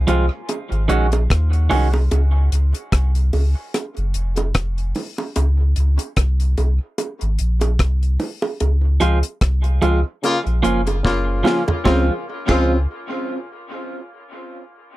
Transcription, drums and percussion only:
0.08 closed hi-hat medium
0.08 high bongo soft
0.49 closed hi-hat medium
0.49 high bongo medium
0.72 closed hi-hat soft
0.89 closed hi-hat medium
1.12 closed hi-hat medium
1.12 high bongo medium
1.30 kick medium
1.30 cross-stick loud
1.30 closed hi-hat medium
1.53 closed hi-hat soft
1.71 open hi-hat medium
1.71 low bongo medium
1.94 high bongo medium
2.11 closed hi-hat medium
2.11 high bongo medium
2.52 closed hi-hat medium
2.74 closed hi-hat medium
2.92 kick loud
2.92 cross-stick medium
2.92 closed hi-hat medium
3.15 closed hi-hat medium
3.33 open hi-hat medium
3.33 high bongo medium
3.74 cross-stick medium
3.74 closed hi-hat medium
3.74 high bongo medium
3.97 closed hi-hat soft
4.14 closed hi-hat medium
4.36 closed hi-hat medium
4.36 high bongo medium
4.54 kick medium
4.54 cross-stick loud
4.54 closed hi-hat medium
4.78 closed hi-hat soft
4.95 open hi-hat medium
4.95 low bongo medium
5.18 high bongo medium
5.36 closed hi-hat loud
5.36 high bongo medium
5.76 closed hi-hat medium
5.99 closed hi-hat medium
6.16 kick medium
6.16 cross-stick medium
6.16 closed hi-hat medium
6.40 closed hi-hat medium
6.57 closed hi-hat medium
6.57 high bongo medium
6.98 closed hi-hat medium
6.98 high bongo medium
7.21 closed hi-hat soft
7.39 closed hi-hat medium
7.61 closed hi-hat medium
7.61 high bongo medium
7.79 kick loud
7.79 cross-stick loud
7.79 closed hi-hat medium
8.03 closed hi-hat soft
8.20 open hi-hat medium
8.20 low bongo medium
8.42 high bongo medium
8.60 closed hi-hat medium
8.60 high bongo medium
9.00 closed hi-hat medium
9.23 closed hi-hat medium
9.41 kick loud
9.41 cross-stick medium
9.41 closed hi-hat medium
9.64 closed hi-hat medium
9.82 closed hi-hat medium
9.82 high bongo medium
10.23 closed hi-hat medium
10.23 high bongo medium
10.47 closed hi-hat soft
10.64 closed hi-hat medium
10.87 closed hi-hat medium
10.87 high bongo medium
11.05 kick medium
11.05 snare soft
11.45 snare medium
11.45 low bongo medium
11.68 floor tom medium
11.68 high bongo medium
11.85 kick loud
11.85 snare medium
11.85 high bongo medium
12.49 kick loud
12.49 crash medium
12.49 high bongo medium

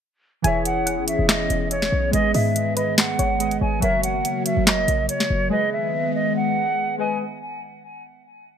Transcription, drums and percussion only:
0.44 closed hi-hat medium
0.65 closed hi-hat medium
0.87 closed hi-hat medium
1.08 closed hi-hat medium
1.29 snare loud
1.29 clap medium
1.29 closed hi-hat medium
1.50 closed hi-hat medium
1.71 closed hi-hat medium
1.82 snare medium
2.13 closed hi-hat medium
2.34 open hi-hat medium
2.56 closed hi-hat medium
2.77 closed hi-hat medium
2.98 snare loud
2.98 clap medium
2.98 closed hi-hat medium
3.19 closed hi-hat medium
3.40 closed hi-hat medium
3.51 closed hi-hat soft
3.82 closed hi-hat medium
4.03 closed hi-hat medium
4.25 closed hi-hat medium
4.46 closed hi-hat medium
4.67 snare loud
4.67 clap loud
4.67 closed hi-hat medium
4.88 closed hi-hat medium
5.09 closed hi-hat medium
5.20 snare medium

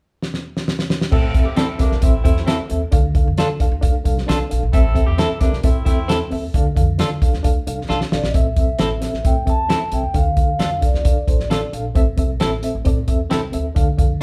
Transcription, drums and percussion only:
0.23 snare medium
0.34 snare soft
0.57 snare medium
0.68 snare medium
0.79 snare medium
0.90 snare medium
1.01 snare medium
1.12 kick loud
1.12 crash medium
1.34 kick medium
1.34 closed hi-hat medium
1.56 snare loud
1.56 closed hi-hat medium
1.79 kick medium
1.79 snare soft
1.79 closed hi-hat medium
1.92 snare soft
2.02 kick loud
2.02 closed hi-hat medium
2.25 kick medium
2.25 closed hi-hat medium
2.37 snare soft
2.48 snare medium
2.48 closed hi-hat medium
2.70 closed hi-hat medium
2.92 kick loud
2.92 closed hi-hat medium
3.15 kick loud
3.15 closed hi-hat medium
3.38 snare loud
3.38 closed hi-hat medium
3.60 kick medium
3.60 closed hi-hat medium
3.83 kick loud
3.83 closed hi-hat medium
4.05 kick medium
4.05 closed hi-hat medium
4.18 snare soft
4.29 snare medium
4.29 closed hi-hat medium
4.51 closed hi-hat medium
4.73 kick loud
4.73 closed hi-hat medium
4.95 kick medium
4.95 closed hi-hat medium
5.18 snare medium
5.18 closed hi-hat medium
5.41 kick medium
5.41 snare soft
5.41 closed hi-hat medium
5.53 snare soft
5.64 kick loud
5.64 closed hi-hat medium
5.86 kick medium
5.86 closed hi-hat medium
6.09 snare medium
6.09 closed hi-hat medium
6.31 open hi-hat soft
6.54 kick loud
6.54 closed hi-hat medium
6.76 kick loud
6.76 closed hi-hat medium
6.99 snare loud
6.99 closed hi-hat medium
7.22 kick medium
7.22 closed hi-hat medium
7.34 snare soft
7.44 kick medium
7.44 closed hi-hat medium
7.67 closed hi-hat medium
7.90 snare soft
8.01 snare medium
8.12 snare medium
8.24 snare medium
8.34 kick loud
8.34 closed hi-hat medium
8.57 kick medium
8.57 closed hi-hat medium
8.79 snare medium
8.79 closed hi-hat medium
9.02 snare soft
9.02 closed hi-hat medium
9.14 snare soft
9.25 kick medium
9.25 closed hi-hat medium
9.47 kick medium
9.47 closed hi-hat medium
9.70 snare medium
9.70 closed hi-hat medium
9.92 closed hi-hat medium
10.14 kick loud
10.14 closed hi-hat medium
10.37 kick medium
10.37 closed hi-hat medium
10.59 snare medium
10.59 closed hi-hat medium
10.82 kick medium
10.82 closed hi-hat medium
10.94 snare soft
11.05 kick medium
11.05 closed hi-hat medium
11.28 kick medium
11.28 closed hi-hat medium
11.40 snare soft
11.51 snare loud
11.51 closed hi-hat medium
11.73 closed hi-hat medium
11.95 kick loud
11.95 closed hi-hat medium
12.18 kick medium
12.18 closed hi-hat medium
12.40 snare medium
12.40 closed hi-hat medium
12.63 closed hi-hat medium
12.85 kick medium
12.85 closed hi-hat medium
13.08 kick medium
13.08 closed hi-hat medium
13.31 snare medium
13.31 closed hi-hat medium
13.53 closed hi-hat medium
13.76 kick loud
13.76 closed hi-hat medium
13.98 kick medium
13.98 closed hi-hat medium

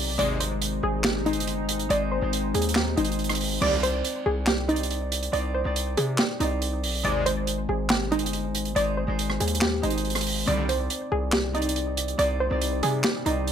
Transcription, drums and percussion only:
0.19 closed hi-hat medium
0.40 closed hi-hat medium
0.62 closed hi-hat medium
1.04 snare loud
1.04 clap loud
1.26 closed hi-hat soft
1.33 closed hi-hat medium
1.40 closed hi-hat medium
1.47 closed hi-hat medium
1.69 closed hi-hat medium
1.79 closed hi-hat soft
1.90 closed hi-hat medium
2.33 closed hi-hat medium
2.54 closed hi-hat medium
2.62 closed hi-hat medium
2.69 closed hi-hat medium
2.75 snare loud
2.75 clap medium
2.97 closed hi-hat medium
3.05 closed hi-hat medium
3.12 closed hi-hat medium
3.19 closed hi-hat soft
3.24 closed hi-hat medium
3.29 cross-stick medium
3.29 closed hi-hat medium
3.35 closed hi-hat medium
3.41 open hi-hat medium
3.62 crash loud
3.83 closed hi-hat medium
4.05 closed hi-hat medium
4.47 snare loud
4.47 clap medium
4.69 closed hi-hat soft
4.76 closed hi-hat medium
4.83 closed hi-hat medium
4.91 closed hi-hat medium
5.12 closed hi-hat medium
5.23 closed hi-hat soft
5.33 closed hi-hat medium
5.76 closed hi-hat medium
5.97 closed hi-hat medium
6.18 snare loud
6.18 clap medium
6.40 closed hi-hat medium
6.62 closed hi-hat medium
6.84 open hi-hat medium
7.05 closed hi-hat medium
7.26 closed hi-hat medium
7.47 closed hi-hat medium
7.89 snare loud
7.89 clap medium
8.12 closed hi-hat soft
8.19 closed hi-hat medium
8.26 closed hi-hat medium
8.33 closed hi-hat medium
8.55 closed hi-hat medium
8.65 closed hi-hat soft
8.76 closed hi-hat medium
9.19 closed hi-hat medium
9.30 cross-stick medium
9.40 closed hi-hat medium
9.48 closed hi-hat medium
9.55 closed hi-hat medium
9.61 snare loud
9.61 clap medium
9.83 closed hi-hat medium
9.90 closed hi-hat medium
9.98 closed hi-hat medium
10.05 closed hi-hat soft
10.10 closed hi-hat medium
10.15 cross-stick medium
10.15 closed hi-hat medium
10.21 closed hi-hat medium
10.27 open hi-hat loud
10.48 closed hi-hat medium
10.69 closed hi-hat medium
10.90 closed hi-hat medium
11.32 snare loud
11.32 clap medium
11.55 closed hi-hat soft
11.62 closed hi-hat medium
11.69 closed hi-hat medium
11.76 closed hi-hat medium
11.97 closed hi-hat medium
12.08 closed hi-hat soft
12.19 closed hi-hat medium
12.62 closed hi-hat medium
12.83 closed hi-hat medium
13.04 snare loud
13.04 clap loud
13.26 closed hi-hat medium
13.47 closed hi-hat medium

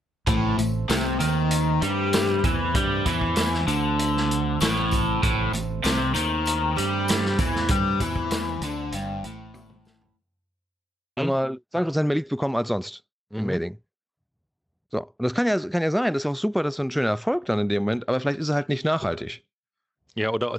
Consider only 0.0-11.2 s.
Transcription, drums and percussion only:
0.27 kick loud
0.27 closed hi-hat loud
0.27 tambourine soft
0.59 closed hi-hat medium
0.59 tambourine medium
0.89 snare loud
0.89 closed hi-hat medium
0.89 tambourine loud
1.20 closed hi-hat medium
1.20 tambourine medium
1.51 closed hi-hat loud
1.51 tambourine medium
1.82 closed hi-hat medium
1.82 tambourine soft
2.13 snare loud
2.13 closed hi-hat medium
2.13 tambourine loud
2.44 kick medium
2.44 closed hi-hat medium
2.44 tambourine medium
2.75 kick loud
2.75 closed hi-hat loud
2.75 tambourine soft
3.06 kick medium
3.06 closed hi-hat medium
3.06 tambourine medium
3.21 kick medium
3.36 snare loud
3.36 closed hi-hat medium
3.36 tambourine loud
3.54 snare soft
3.68 closed hi-hat medium
3.68 tambourine medium
3.99 closed hi-hat loud
3.99 tambourine medium
4.17 snare soft
4.31 closed hi-hat medium
4.60 snare loud
4.60 closed hi-hat medium
4.60 tambourine loud
4.91 kick medium
4.91 closed hi-hat medium
4.91 tambourine medium
5.23 kick loud
5.23 closed hi-hat medium
5.23 tambourine soft
5.53 closed hi-hat medium
5.53 tambourine medium
5.84 snare loud
5.84 closed hi-hat medium
5.84 tambourine loud
6.14 closed hi-hat medium
6.14 tambourine medium
6.46 closed hi-hat loud
6.46 tambourine medium
6.76 closed hi-hat medium
6.76 tambourine soft
7.08 snare loud
7.08 closed hi-hat loud
7.08 tambourine loud
7.25 snare soft
7.39 kick medium
7.39 closed hi-hat medium
7.39 tambourine medium
7.56 snare soft
7.68 kick loud
7.68 closed hi-hat loud
7.68 tambourine soft
8.00 kick medium
8.00 closed hi-hat medium
8.00 tambourine medium
8.16 kick medium
8.31 snare loud
8.31 closed hi-hat medium
8.31 tambourine loud
8.62 closed hi-hat medium
8.62 tambourine medium
8.92 closed hi-hat loud
8.92 tambourine medium
9.24 closed hi-hat medium
9.24 tambourine soft
9.54 high tom medium
9.54 tambourine loud
9.70 mid tom medium
9.85 snare medium
9.85 tambourine medium
10.01 floor tom medium

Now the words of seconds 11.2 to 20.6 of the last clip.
einmal 20% mehr Leads bekommen als sonst mhm. im Mailing. So, und das kann ja, kann ja sein, das ist auch super, das ist ein schöner Erfolg dann in dem Moment, aber vielleicht ist er halt nicht nachhaltig. Ja, oder